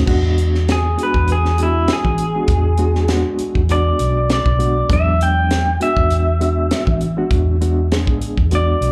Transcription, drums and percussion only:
0.07 kick loud
0.07 crash medium
0.38 closed hi-hat medium
0.55 snare soft
0.68 snare loud
0.68 closed hi-hat medium
0.98 closed hi-hat medium
1.14 kick medium
1.27 closed hi-hat medium
1.45 snare soft
1.58 closed hi-hat medium
1.88 snare loud
1.88 closed hi-hat medium
2.05 kick medium
2.18 closed hi-hat medium
2.48 kick loud
2.48 closed hi-hat medium
2.77 closed hi-hat medium
2.95 snare soft
3.08 snare loud
3.08 closed hi-hat medium
3.38 closed hi-hat medium
3.55 kick medium
3.69 closed hi-hat medium
3.99 closed hi-hat medium
4.29 snare loud
4.29 closed hi-hat medium
4.46 kick medium
4.60 closed hi-hat medium
4.90 kick loud
4.90 closed hi-hat medium
5.21 closed hi-hat medium
5.50 snare loud
5.50 closed hi-hat medium
5.81 closed hi-hat medium
5.97 kick medium
6.10 closed hi-hat medium
6.41 closed hi-hat medium
6.71 snare loud
6.71 closed hi-hat medium
6.87 kick medium
7.00 closed hi-hat medium
7.31 kick loud
7.31 closed hi-hat medium
7.61 closed hi-hat medium
7.91 snare loud
7.91 closed hi-hat medium
8.07 kick medium
8.21 closed hi-hat medium
8.38 kick medium
8.51 closed hi-hat medium
8.82 closed hi-hat medium

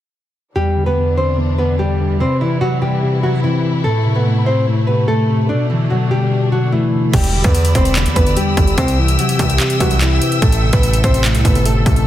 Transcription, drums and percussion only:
7.13 kick loud
7.13 closed hi-hat medium
7.13 crash loud
7.24 closed hi-hat medium
7.44 kick loud
7.44 closed hi-hat medium
7.55 closed hi-hat medium
7.65 closed hi-hat medium
7.75 kick medium
7.75 closed hi-hat medium
7.85 closed hi-hat medium
7.95 clap loud
7.95 closed hi-hat medium
8.06 closed hi-hat medium
8.16 kick medium
8.16 closed hi-hat medium
8.27 closed hi-hat medium
8.37 closed hi-hat medium
8.57 kick loud
8.57 closed hi-hat medium
8.67 closed hi-hat soft
8.78 kick loud
8.78 closed hi-hat medium
8.88 closed hi-hat medium
9.08 closed hi-hat medium
9.19 closed hi-hat medium
9.29 closed hi-hat medium
9.39 kick medium
9.39 closed hi-hat medium
9.50 closed hi-hat medium
9.60 clap loud
9.60 closed hi-hat medium
9.70 closed hi-hat medium
9.80 kick medium
9.80 closed hi-hat medium
9.91 closed hi-hat medium
10.01 clap loud
10.01 closed hi-hat medium
10.22 closed hi-hat medium
10.32 closed hi-hat soft
10.42 kick loud
10.42 closed hi-hat medium
10.52 closed hi-hat medium
10.73 kick loud
10.73 closed hi-hat medium
10.83 closed hi-hat medium
10.94 closed hi-hat medium
11.04 kick medium
11.04 closed hi-hat medium
11.14 closed hi-hat medium
11.24 clap loud
11.24 closed hi-hat medium
11.35 closed hi-hat medium
11.45 kick medium
11.45 closed hi-hat medium
11.55 closed hi-hat medium
11.66 closed hi-hat medium
11.86 kick loud
11.86 closed hi-hat medium
11.96 closed hi-hat soft

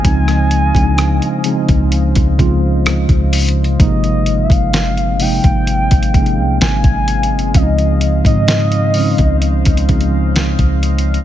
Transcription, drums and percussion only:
0.05 kick loud
0.05 closed hi-hat medium
0.28 cross-stick medium
0.28 closed hi-hat soft
0.51 closed hi-hat medium
0.75 kick loud
0.75 closed hi-hat medium
0.98 cross-stick loud
0.98 closed hi-hat medium
1.22 closed hi-hat soft
1.44 closed hi-hat medium
1.69 kick medium
1.69 closed hi-hat soft
1.92 closed hi-hat medium
2.15 kick loud
2.15 closed hi-hat medium
2.39 kick loud
2.39 closed hi-hat soft
2.86 cross-stick loud
2.86 closed hi-hat medium
3.09 kick medium
3.09 closed hi-hat soft
3.33 closed hi-hat medium
3.33 open hi-hat medium
3.49 closed hi-hat medium
3.64 closed hi-hat soft
3.80 kick loud
3.80 closed hi-hat medium
4.04 closed hi-hat soft
4.26 closed hi-hat medium
4.50 kick loud
4.50 closed hi-hat medium
4.73 snare loud
4.73 closed hi-hat medium
4.97 closed hi-hat soft
5.20 open hi-hat medium
5.44 kick medium
5.44 closed hi-hat soft
5.67 closed hi-hat medium
5.91 kick medium
5.91 closed hi-hat medium
6.03 closed hi-hat medium
6.14 kick loud
6.14 closed hi-hat soft
6.26 closed hi-hat soft
6.61 snare loud
6.61 closed hi-hat medium
6.84 kick medium
6.84 closed hi-hat soft
7.08 closed hi-hat medium
7.23 closed hi-hat medium
7.39 closed hi-hat soft
7.54 kick loud
7.54 closed hi-hat medium
7.78 closed hi-hat soft
8.01 closed hi-hat medium
8.25 kick medium
8.25 closed hi-hat medium
8.48 snare loud
8.48 closed hi-hat medium
8.72 closed hi-hat soft
8.94 open hi-hat medium
9.18 kick medium
9.18 closed hi-hat soft
9.42 closed hi-hat medium
9.65 kick loud
9.65 closed hi-hat medium
9.77 closed hi-hat medium
9.89 kick loud
9.89 closed hi-hat soft
10.01 closed hi-hat soft
10.36 snare loud
10.36 closed hi-hat medium
10.59 kick medium
10.59 closed hi-hat soft
10.83 closed hi-hat medium
10.98 closed hi-hat medium
11.14 closed hi-hat soft

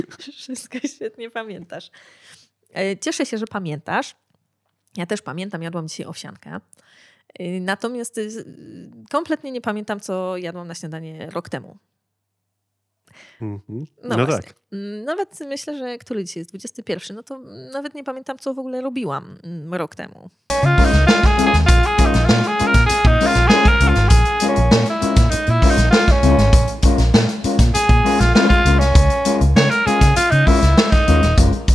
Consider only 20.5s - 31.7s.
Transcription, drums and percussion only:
20.62 closed hi-hat soft
20.78 kick medium
20.78 open hi-hat medium
20.93 snare soft
20.93 closed hi-hat medium
21.08 snare loud
21.24 kick loud
21.24 snare soft
21.24 closed hi-hat soft
21.38 closed hi-hat medium
21.54 snare soft
21.54 closed hi-hat soft
21.68 kick loud
21.68 closed hi-hat loud
21.83 closed hi-hat soft
21.98 kick medium
21.98 closed hi-hat medium
22.14 snare soft
22.14 closed hi-hat soft
22.29 snare loud
22.44 closed hi-hat soft
22.59 closed hi-hat medium
22.74 kick loud
22.74 snare soft
22.74 closed hi-hat medium
22.89 closed hi-hat loud
23.04 kick loud
23.04 closed hi-hat soft
23.20 open hi-hat medium
23.35 snare soft
23.35 closed hi-hat medium
23.50 snare loud
23.65 kick loud
23.65 closed hi-hat soft
23.80 closed hi-hat medium
23.95 snare soft
23.95 closed hi-hat soft
24.10 kick loud
24.10 closed hi-hat loud
24.25 closed hi-hat soft
24.40 closed hi-hat medium
24.56 closed hi-hat soft
24.71 snare loud
24.86 closed hi-hat soft
25.02 closed hi-hat medium
25.16 kick loud
25.16 snare soft
25.16 closed hi-hat medium
25.31 closed hi-hat loud
25.46 closed hi-hat soft
25.62 kick medium
25.62 open hi-hat medium
25.78 snare soft
25.78 closed hi-hat medium
25.92 snare loud
26.08 kick medium
26.08 snare soft
26.08 closed hi-hat soft
26.23 closed hi-hat medium
26.38 snare soft
26.38 closed hi-hat soft
26.53 kick loud
26.53 closed hi-hat loud
26.67 closed hi-hat soft
26.82 kick medium
26.82 closed hi-hat medium
26.98 snare soft
26.98 closed hi-hat soft
27.14 snare loud
27.29 closed hi-hat soft
27.44 closed hi-hat medium
27.59 kick loud
27.59 snare soft
27.59 closed hi-hat medium
27.75 closed hi-hat medium
27.89 kick loud
27.89 closed hi-hat soft
28.06 open hi-hat medium
28.20 snare soft
28.20 closed hi-hat medium
28.35 snare loud
28.50 kick medium
28.50 closed hi-hat soft
28.66 closed hi-hat medium
28.81 snare soft
28.81 closed hi-hat soft
28.95 kick loud
28.95 closed hi-hat loud
29.10 closed hi-hat soft
29.25 closed hi-hat medium
29.41 closed hi-hat soft
29.56 snare loud
29.71 closed hi-hat soft
29.87 closed hi-hat medium
30.01 kick medium
30.01 snare soft
30.01 closed hi-hat medium
30.16 closed hi-hat loud
30.32 closed hi-hat soft
30.47 kick medium
30.47 open hi-hat medium
30.62 snare soft
30.62 closed hi-hat medium
30.77 snare loud
30.92 kick loud
30.92 snare soft
30.92 closed hi-hat soft
31.08 closed hi-hat medium
31.22 snare soft
31.22 closed hi-hat soft
31.37 kick loud
31.37 closed hi-hat loud
31.53 closed hi-hat soft
31.68 kick medium
31.68 closed hi-hat medium

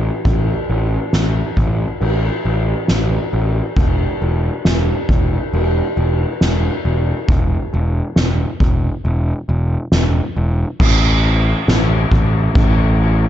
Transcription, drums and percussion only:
0.25 kick medium
0.25 ride medium
0.68 ride medium
1.13 snare medium
1.13 ride medium
1.56 kick medium
1.56 ride medium
2.00 ride medium
2.45 ride medium
2.88 snare medium
2.88 ride medium
3.32 ride medium
3.76 kick loud
3.76 ride medium
4.21 ride medium
4.65 snare loud
4.65 ride medium
5.09 kick medium
5.09 ride medium
5.53 ride medium
5.97 ride medium
6.41 snare loud
6.41 ride medium
6.85 ride medium
7.29 kick loud
8.16 snare loud
8.60 kick medium
9.92 snare loud
10.80 kick loud
10.80 crash loud
10.80 crash medium
11.24 crash medium
11.68 snare loud
11.68 crash medium
12.12 kick medium
12.12 crash medium
12.55 kick loud
12.55 crash medium
13.00 crash medium

